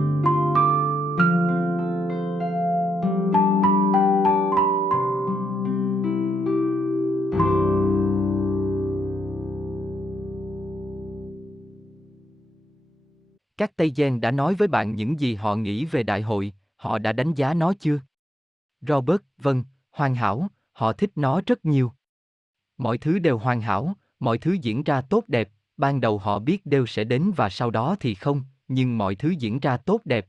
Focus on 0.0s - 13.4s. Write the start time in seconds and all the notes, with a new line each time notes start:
Already playing: D3 A3 C4 D4 G4 D6
0.23 F4 C6
0.55 A4 D6
1.17 F3 F6
1.48 C4
1.79 A4
2.10 C5
2.40 F5
3.02 G3
3.32 D4 A5
3.62 G4 B5
3.93 B4 G5
4.25 D5 A5
4.52 C6
4.57 B5
4.91 C3 C6
5.27 G3
5.65 C4
6.04 E4
6.46 G4
7.32 C2 G2
7.37 E3 D4 C6
7.43 G4 C5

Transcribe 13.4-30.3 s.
các Tây Gen đã nói với bạn những gì họ nghĩ về đại hội, họ đã đánh giá nó chưa? Robert, vâng, hoàn hảo, họ thích nó rất nhiều. Mọi thứ đều hoàn hảo, mọi thứ diễn ra tốt đẹp, ban đầu họ biết đều sẽ đến và sau đó thì không, nhưng mọi thứ diễn ra tốt đẹp